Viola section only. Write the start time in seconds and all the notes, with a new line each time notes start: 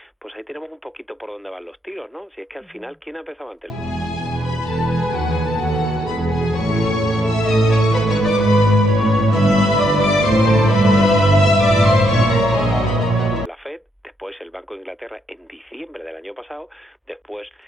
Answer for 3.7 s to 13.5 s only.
4.21 B4
5.60 A4
6.06 G#4
6.55 A4
7.01 A4
7.93 B4
8.86 C#5
9.33 E5
9.79 D5
10.26 C5
10.70 E5
12.09 C#5
12.55 D#5
13.03 C#5